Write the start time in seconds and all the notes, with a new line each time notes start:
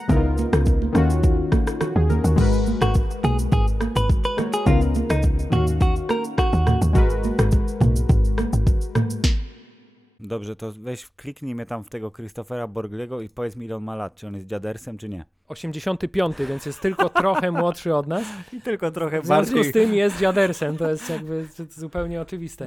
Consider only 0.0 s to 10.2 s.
Already playing: F#5 A#5
0.08 C#2 C#3 B3 D#4 E4 A#4, kick, low conga, shaker
0.16 F4
0.38 high conga, shaker
0.53 C#2, cross-stick, shaker
0.65 kick, shaker
0.82 high conga
0.93 D#2 D#3 C#4 F4, cross-stick, high conga, shaker
0.98 F#4
1.10 shaker
1.23 kick, shaker
1.52 kick, cross-stick, high conga, shaker
1.67 cross-stick, shaker
1.81 F#4, cross-stick, low conga, shaker
1.96 D#2 G#4
2.10 A#4, high conga, low conga, shaker
2.24 D#2 F#4, shaker
2.36 G#1 G#3 F#4 A#4, kick, crash, low conga, shaker
2.41 B4
2.53 shaker
2.66 high conga, shaker
2.81 G#1 F#4, cross-stick, shaker
2.94 kick, shaker
3.11 shaker
3.24 B1 G#4, high conga, shaker
3.39 shaker
3.52 G#1 G#4, kick, shaker
3.67 shaker
3.81 cross-stick, high conga, shaker
3.96 G#1 B4, shaker
4.09 kick, shaker
4.24 B4, shaker
4.37 G#3 F#4 A#4 C#5, cross-stick, high conga, low conga, shaker
4.53 G#4, shaker
4.66 C#2 C#3 B3 D#4 F4 A#4, kick, low conga, shaker
4.81 shaker
4.95 high conga, shaker
5.10 C#2 D#4, cross-stick, shaker
5.22 kick, shaker
5.39 shaker
5.50 D#2 D#3 C#4 F#4 F5, mid tom, high conga, shaker
5.55 F#4
5.67 shaker
5.81 F#4, kick, shaker
5.96 shaker
6.09 A#4, cross-stick, high conga, shaker
6.24 shaker
6.38 F#4, kick, cross-stick, shaker
6.53 D#2, shaker
6.67 cross-stick, mid tom, high conga, low conga, shaker
6.82 D#2, shaker
6.93 G#1 G#3 F#4 A#4, kick, low conga, shaker
6.98 B4
7.10 shaker
7.23 high conga, shaker
7.39 G#1, cross-stick, shaker
7.51 kick, shaker
7.68 shaker
7.81 B1, mid tom, high conga, shaker
7.96 shaker
8.09 G#1, kick, shaker
8.25 shaker
8.38 cross-stick, high conga, shaker
8.53 G#1, shaker
8.67 kick, shaker
8.81 shaker
8.95 cross-stick, mid tom, high conga, low conga, shaker
9.10 shaker
9.24 kick, snare